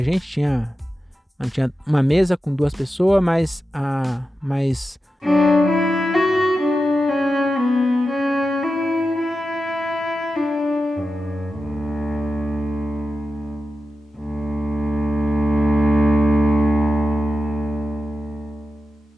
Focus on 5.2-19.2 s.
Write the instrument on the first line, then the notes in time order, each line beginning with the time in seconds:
cello
5.24 F#3 D4
5.69 E4
6.14 F#4
6.60 D4
7.09 C#4
7.58 B3
8.10 C#4
8.63 E4
9.19 E4
10.36 D4
10.96 F#2
11.58 D2
14.17 D2